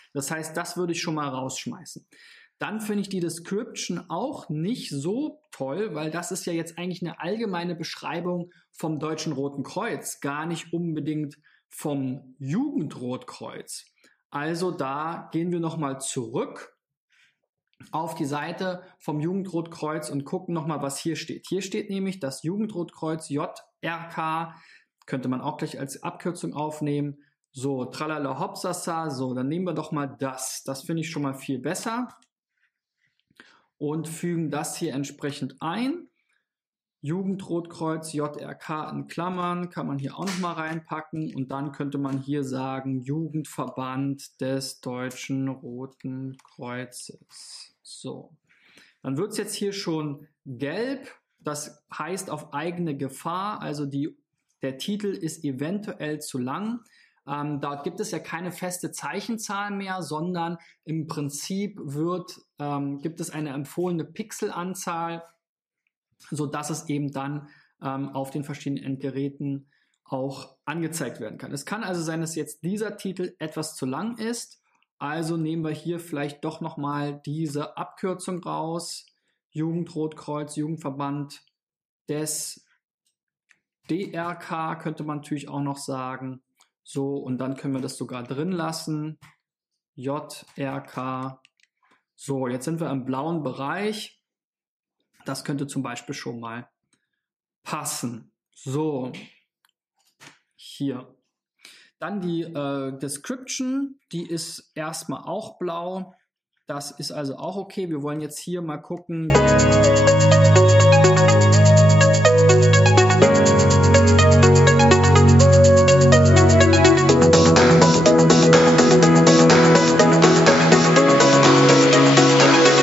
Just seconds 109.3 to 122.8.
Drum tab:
HH |----------------|----------------|----------------|----------------|
SH |xxxxxxxxxxxxxxxx|xxxxxxxxxxxxxxxx|xxxxxxxxxxxxxxxx|xxxxxxxxxxxxxxxx|
CP |----------------|----------------|----------------|----------------|

HH |x-oxx-oxx-oxx-ox|x-oxx-oxx-oxx-ox|x-oxx-oxx-oxx-ox|
SH |xxxxxxxxxxxxxxxx|xxxxxxxxxxxxxxxx|xxxxxxxxxxxxxxxx|
CP |----x-------x---|----x-----x-x---|----x-------x---|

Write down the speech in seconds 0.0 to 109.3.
Das heißt, das würde ich schon mal rausschmeißen. Dann finde ich die Description auch nicht so toll, weil das ist ja jetzt eigentlich eine allgemeine Beschreibung vom Deutschen Roten Kreuz, gar nicht unbedingt vom Jugendrotkreuz. Also da gehen wir nochmal zurück auf die Seite vom Jugendrotkreuz und gucken nochmal, was hier steht. Hier steht nämlich das Jugendrotkreuz JRK, könnte man auch gleich als Abkürzung aufnehmen. So, tralala hopsasa, so, dann nehmen wir doch mal das. Das finde ich schon mal viel besser. Und fügen das hier entsprechend ein. Jugendrotkreuz JRK in Klammern kann man hier auch noch mal reinpacken und dann könnte man hier sagen Jugendverband des Deutschen Roten Kreuzes. So, dann wird's jetzt hier schon gelb. Das heißt auf eigene Gefahr, also die, der Titel ist eventuell zu lang. Ähm, dort gibt es ja keine feste Zeichenzahl mehr, sondern im Prinzip wird, ähm, gibt es eine empfohlene Pixelanzahl so dass es eben dann ähm, auf den verschiedenen Endgeräten auch angezeigt werden kann. Es kann also sein, dass jetzt dieser Titel etwas zu lang ist. Also nehmen wir hier vielleicht doch nochmal diese Abkürzung raus. Jugendrotkreuz, Jugendverband des DRK könnte man natürlich auch noch sagen. So, und dann können wir das sogar drin lassen. JRK. So, jetzt sind wir im blauen Bereich. Das könnte zum Beispiel schon mal passen. So, hier. Dann die äh, Description, die ist erstmal auch blau. Das ist also auch okay. Wir wollen jetzt hier mal gucken.